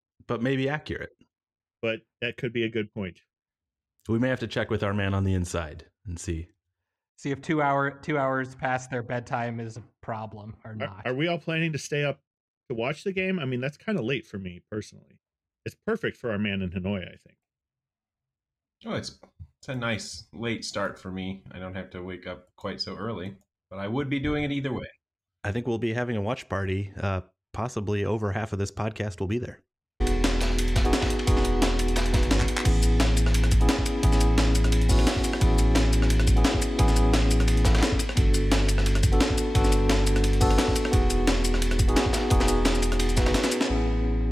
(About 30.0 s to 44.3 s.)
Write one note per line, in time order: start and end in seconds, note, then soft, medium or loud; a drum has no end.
30.00 30.92 E1 loud
30.00 30.82 B3 medium
30.00 30.83 D#4 medium
30.00 30.83 F#4 medium
30.00 30.84 G#4 medium
30.07 closed hi-hat medium
30.07 ride medium
30.24 snare loud
30.24 closed hi-hat medium
30.24 ride medium
30.40 snare medium
30.40 closed hi-hat medium
30.40 ride medium
30.50 snare soft
30.59 closed hi-hat medium
30.59 ride medium
30.68 closed hi-hat soft
30.76 kick loud
30.76 snare medium
30.76 closed hi-hat medium
30.76 ride medium
30.84 30.90 B3 medium
30.84 30.90 D#4 medium
30.84 30.91 F#4 medium
30.84 30.91 G#4 medium
30.84 closed hi-hat soft
30.93 snare loud
30.93 closed hi-hat medium
30.93 ride medium
31.01 kick medium
31.01 snare medium
31.01 ride medium
31.10 closed hi-hat medium
31.19 ride medium
31.27 32.25 E1 loud
31.27 31.33 B3 medium
31.27 31.34 D#4 medium
31.27 31.34 F#4 medium
31.27 31.34 G#4 medium
31.27 kick loud
31.27 closed hi-hat medium
31.27 ride medium
31.37 snare soft
31.37 ride soft
31.45 closed hi-hat medium
31.45 ride medium
31.62 snare loud
31.62 closed hi-hat medium
31.62 ride medium
31.79 closed hi-hat medium
31.79 ride medium
31.88 closed hi-hat soft
31.96 snare loud
31.96 closed hi-hat loud
31.96 ride medium
32.06 closed hi-hat soft
32.13 32.63 B3 medium
32.13 32.63 D#4 medium
32.13 32.64 F#4 medium
32.13 32.64 B4 medium
32.13 kick loud
32.13 snare medium
32.13 closed hi-hat medium
32.13 ride medium
32.23 32.47 G#1 medium
32.23 closed hi-hat soft
32.23 ride soft
32.31 snare loud
32.31 closed hi-hat medium
32.31 ride medium
32.40 kick medium
32.40 clap medium
32.48 closed hi-hat medium
32.48 ride medium
32.57 clap medium
32.64 33.68 A1 loud
32.64 33.58 B3 medium
32.64 33.59 C#4 medium
32.64 33.59 E4 medium
32.64 33.60 G#4 medium
32.64 kick loud
32.64 closed hi-hat loud
32.64 ride medium
32.64 crash medium
32.83 closed hi-hat medium
32.83 ride medium
32.83 shaker medium
33.00 snare loud
33.00 closed hi-hat medium
33.00 ride medium
33.17 closed hi-hat medium
33.17 ride medium
33.17 shaker medium
33.26 cross-stick soft
33.26 snare soft
33.34 closed hi-hat medium
33.34 ride medium
33.44 cross-stick soft
33.44 closed hi-hat soft
33.52 kick loud
33.52 closed hi-hat medium
33.52 ride medium
33.52 shaker medium
33.60 33.66 B3 medium
33.60 33.66 C#4 medium
33.60 33.67 E4 medium
33.60 33.67 G#4 medium
33.60 closed hi-hat soft
33.69 snare loud
33.69 closed hi-hat medium
33.69 ride medium
33.78 kick medium
33.86 closed hi-hat medium
33.86 ride medium
33.86 shaker medium
34.03 35.06 A1 medium
34.03 34.09 B3 medium
34.03 34.10 C#4 medium
34.03 34.10 E4 medium
34.03 34.10 G#4 medium
34.03 kick loud
34.03 closed hi-hat medium
34.03 ride medium
34.12 snare soft
34.12 ride soft
34.12 shaker soft
34.21 closed hi-hat medium
34.21 ride medium
34.21 shaker medium
34.38 snare loud
34.38 closed hi-hat medium
34.38 ride medium
34.55 closed hi-hat medium
34.55 ride medium
34.55 shaker medium
34.64 cross-stick soft
34.64 closed hi-hat soft
34.72 closed hi-hat medium
34.72 ride medium
34.81 closed hi-hat soft
34.89 34.99 B3 medium
34.89 34.99 C#4 medium
34.89 35.00 E4 medium
34.89 35.00 F#4 loud
34.89 kick loud
34.89 closed hi-hat medium
34.89 open hi-hat medium
34.89 shaker medium
34.99 cross-stick soft
34.99 closed hi-hat soft
34.99 ride soft
35.07 snare loud
35.07 closed hi-hat medium
35.07 ride medium
35.16 kick medium
35.24 closed hi-hat medium
35.24 ride medium
35.24 shaker medium
35.33 cross-stick soft
35.40 36.44 A1 medium
35.40 36.34 B3 medium
35.40 36.34 C#4 medium
35.40 36.35 E4 medium
35.40 36.35 G#4 medium
35.40 kick loud
35.40 closed hi-hat medium
35.40 ride medium
35.58 closed hi-hat medium
35.58 ride medium
35.58 shaker medium
35.75 snare loud
35.75 closed hi-hat medium
35.75 ride medium
35.93 closed hi-hat medium
35.93 ride medium
35.93 shaker medium
36.02 cross-stick soft
36.02 snare soft
36.10 closed hi-hat medium
36.10 ride medium
36.20 cross-stick soft
36.20 closed hi-hat soft
36.27 kick loud
36.27 closed hi-hat medium
36.27 ride medium
36.27 shaker medium
36.36 36.42 B3 medium
36.36 36.42 C#4 medium
36.36 36.42 E4 medium
36.36 36.43 G#4 medium
36.36 closed hi-hat soft
36.44 snare loud
36.44 closed hi-hat medium
36.44 ride medium
36.54 kick medium
36.62 closed hi-hat medium
36.62 ride medium
36.62 shaker medium
36.79 37.81 A1 medium
36.79 36.85 B3 medium
36.79 36.85 C#4 medium
36.79 36.86 E4 medium
36.79 36.86 G#4 medium
36.79 kick loud
36.79 closed hi-hat medium
36.79 ride medium
36.88 snare soft
36.88 ride soft
36.88 shaker soft
36.96 closed hi-hat medium
36.96 ride medium
36.96 shaker medium
37.13 snare loud
37.13 closed hi-hat medium
37.13 ride medium
37.31 closed hi-hat medium
37.31 ride medium
37.31 shaker medium
37.40 cross-stick soft
37.40 closed hi-hat soft
37.48 closed hi-hat medium
37.48 ride medium
37.57 closed hi-hat soft
37.65 37.99 B3 medium
37.65 37.99 C#4 medium
37.65 37.99 E4 medium
37.65 37.99 A4 medium
37.65 kick loud
37.65 snare loud
37.65 closed hi-hat medium
37.65 ride medium
37.65 shaker medium
37.75 cross-stick soft
37.75 snare medium
37.75 closed hi-hat soft
37.75 ride medium
37.78 snare medium
37.78 ride medium
37.81 snare loud
37.81 closed hi-hat medium
37.81 ride medium
37.92 kick medium
37.99 closed hi-hat medium
37.99 ride medium
37.99 shaker medium
38.09 cross-stick soft
38.16 39.19 G1 loud
38.16 39.10 B3 medium
38.16 39.10 D4 medium
38.16 39.11 F#4 medium
38.16 39.11 A4 medium
38.16 kick loud
38.16 closed hi-hat medium
38.16 ride medium
38.34 closed hi-hat medium
38.34 ride medium
38.34 shaker medium
38.51 snare loud
38.51 closed hi-hat medium
38.51 ride medium
38.68 closed hi-hat medium
38.68 ride medium
38.68 shaker medium
38.78 cross-stick soft
38.78 snare soft
38.86 closed hi-hat medium
38.86 ride medium
38.95 cross-stick soft
38.95 closed hi-hat soft
39.03 kick loud
39.03 closed hi-hat medium
39.03 ride medium
39.03 shaker medium
39.12 39.18 B3 medium
39.12 39.18 D4 medium
39.12 39.18 F#4 medium
39.12 39.18 A4 medium
39.12 closed hi-hat soft
39.20 snare loud
39.20 closed hi-hat medium
39.20 ride medium
39.30 kick medium
39.38 closed hi-hat medium
39.38 ride medium
39.38 shaker medium
39.54 40.57 G1 medium
39.54 39.61 B3 medium
39.54 39.61 D4 medium
39.54 39.62 F#4 medium
39.54 39.62 A4 medium
39.54 kick loud
39.54 closed hi-hat medium
39.54 ride medium
39.64 snare soft
39.64 ride soft
39.64 shaker soft
39.72 closed hi-hat medium
39.72 ride medium
39.72 shaker medium
39.89 snare loud
39.89 closed hi-hat medium
39.89 ride medium
40.07 closed hi-hat medium
40.07 ride medium
40.07 shaker medium
40.16 cross-stick soft
40.16 closed hi-hat soft
40.24 closed hi-hat medium
40.24 ride medium
40.33 closed hi-hat soft
40.41 40.51 B3 medium
40.41 40.51 D4 medium
40.41 40.51 F#4 medium
40.41 40.52 A4 loud
40.41 kick loud
40.41 closed hi-hat medium
40.41 open hi-hat medium
40.41 shaker medium
40.51 cross-stick soft
40.51 closed hi-hat soft
40.51 ride soft
40.58 snare loud
40.58 closed hi-hat medium
40.58 ride medium
40.68 kick medium
40.76 closed hi-hat medium
40.76 ride medium
40.76 shaker medium
40.85 cross-stick soft
40.92 41.95 E1 loud
40.92 41.86 B3 medium
40.92 41.86 D#4 medium
40.92 41.87 F#4 medium
40.92 41.87 G#4 medium
40.92 kick loud
40.92 closed hi-hat loud
40.92 ride medium
41.10 closed hi-hat medium
41.10 ride medium
41.10 shaker medium
41.27 snare loud
41.27 closed hi-hat medium
41.27 ride medium
41.45 closed hi-hat medium
41.45 ride medium
41.45 shaker medium
41.53 cross-stick soft
41.53 snare soft
41.62 closed hi-hat medium
41.62 ride medium
41.71 cross-stick soft
41.71 closed hi-hat soft
41.79 kick loud
41.79 closed hi-hat medium
41.79 ride medium
41.79 shaker medium
41.88 41.94 B3 medium
41.88 41.94 D#4 medium
41.88 41.94 F#4 medium
41.88 41.94 G#4 medium
41.88 closed hi-hat soft
41.96 snare loud
41.96 closed hi-hat medium
41.96 ride medium
42.06 kick medium
42.13 snare loud
42.13 closed hi-hat medium
42.13 ride medium
42.13 shaker medium
42.30 43.28 E1 medium
42.30 42.37 B3 medium
42.30 42.37 D#4 medium
42.30 42.37 F#4 medium
42.30 42.38 G#4 loud
42.30 kick loud
42.30 closed hi-hat loud
42.30 ride medium
42.40 snare soft
42.40 snare loud
42.40 ride medium
42.40 shaker soft
42.48 closed hi-hat medium
42.48 ride medium
42.48 shaker medium
42.65 snare loud
42.65 closed hi-hat loud
42.65 ride medium
42.75 shaker soft
42.82 closed hi-hat medium
42.82 ride medium
42.82 shaker medium
42.92 cross-stick soft
42.92 closed hi-hat soft
42.99 closed hi-hat loud
42.99 ride medium
43.09 closed hi-hat soft
43.09 shaker soft
43.16 43.66 B3 medium
43.16 43.67 D#4 medium
43.16 43.67 F#4 medium
43.16 43.68 B4 medium
43.16 kick loud
43.16 snare loud
43.16 closed hi-hat medium
43.16 ride medium
43.16 shaker medium
43.26 43.34 G#1 medium
43.26 cross-stick soft
43.26 snare medium
43.26 closed hi-hat soft
43.26 ride medium
43.34 snare loud
43.34 snare medium
43.34 closed hi-hat medium
43.34 ride medium
43.44 snare loud
43.44 snare medium
43.44 ride medium
43.44 shaker soft
43.52 closed hi-hat medium
43.52 ride medium
43.52 shaker medium
43.61 snare medium
43.67 44.31 A1 medium
43.67 44.31 B3 medium
43.67 44.31 C#4 medium
43.67 44.31 E4 medium
43.67 44.31 G#4 medium
43.86 shaker medium
44.21 shaker medium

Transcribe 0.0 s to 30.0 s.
but maybe accurate. But that could be a good point. We may have to check with our man on the inside and see. See if two hour two hours past their bedtime is a problem or not. Are, are we all planning to stay up to watch the game? I mean, that's kind of late for me personally. It's perfect for our man in Hanoi, I think. Oh, it's it's a nice late start for me. I don't have to wake up quite so early, but I would be doing it either way. I think we'll be having a watch party uh, possibly over half of this podcast will be there.